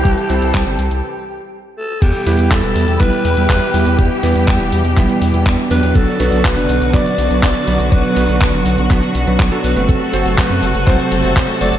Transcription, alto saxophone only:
X:1
M:4/4
L:1/8
Q:1/4=122
K:Em
V:1 name="Alto saxophone"
G6 z A | G2 A2 B2 B2 | G4 z3 B | A2 B2 d2 d2 |
B4 z3 B | A2 B2 c2 c d |]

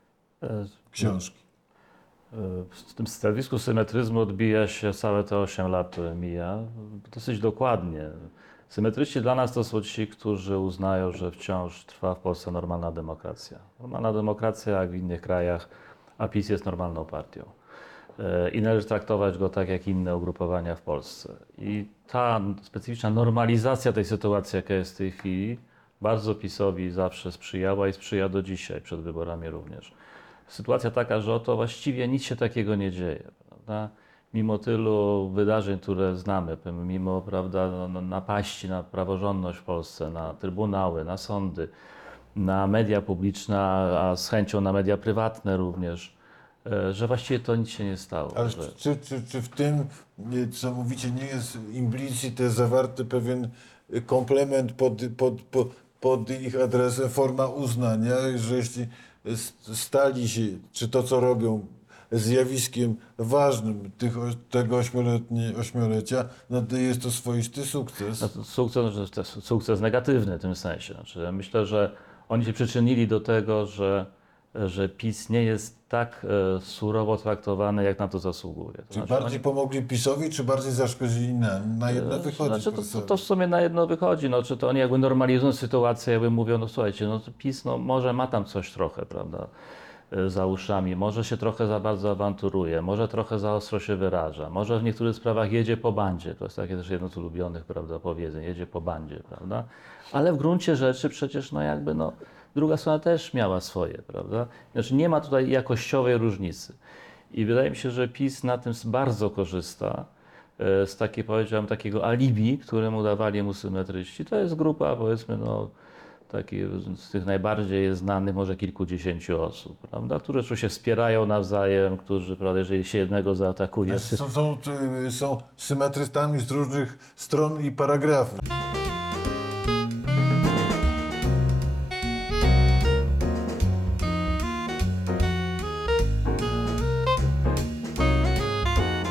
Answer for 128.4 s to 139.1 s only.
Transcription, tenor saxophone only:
X:1
M:3/4
L:1/8
Q:"Swing" 1/4=151
K:Bbdor
V:1 name="Tenor saxophone"
F G F G3 | A z E2 F E- | [K:Ebdor] E G z3 G- | G A G2 B z |
z4 E2 | F G z2 G2 | A B z2 A2 | B c z4 |
E G A F G F |]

